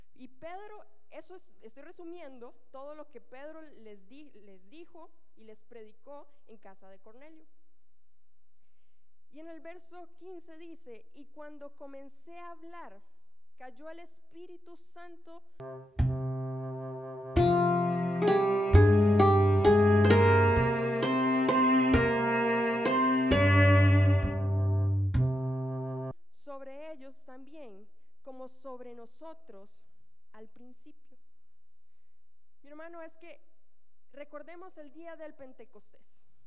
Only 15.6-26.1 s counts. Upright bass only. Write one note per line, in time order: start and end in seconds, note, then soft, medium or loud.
15.99 17.19 C3 loud
17.36 18.56 C3 medium
18.73 19.54 G2 loud
19.65 20.45 G2 medium
20.56 21.77 C3 loud
21.93 23.14 C3 medium
23.31 24.11 G2 loud
24.22 25.03 G2 medium
25.14 26.11 C3 loud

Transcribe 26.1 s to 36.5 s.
sobre ellos también, como sobre nosotros al principio. Mi hermano, es que recordemos el día del Pentecostés.